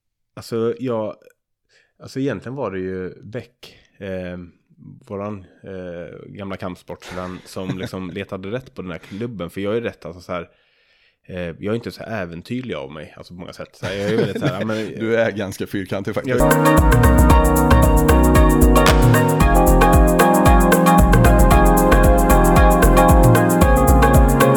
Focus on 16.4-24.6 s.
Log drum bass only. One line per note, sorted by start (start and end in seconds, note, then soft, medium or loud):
16.78 17.00 A#1 medium
17.04 17.16 B1 medium
17.18 17.28 A#1 medium
17.30 17.65 B1 loud
17.71 18.04 B1 loud
18.09 18.44 B1 loud
18.62 18.84 G#1 medium
19.41 19.63 F1 loud
19.67 20.12 F1 loud
20.99 21.21 F1 loud
21.25 21.37 G#1 medium
21.39 21.49 F1 medium
21.51 21.86 F1 loud
21.92 22.25 F1 loud
22.30 22.65 F1 loud
22.83 23.05 F1 medium
23.62 23.84 A#1 loud
23.88 24.33 A#1 loud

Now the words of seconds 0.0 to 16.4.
alltså jag, alltså egentligen var det ju Beck, eh, våran eh, gamla kampsportsvän som liksom letade rätt på den här klubben. För jag är rätt, alltså så här, jag är inte så äventyrlig av mig, alltså på många sätt. Så jag är väldigt så här, men, Du är ganska fyrkantig faktiskt.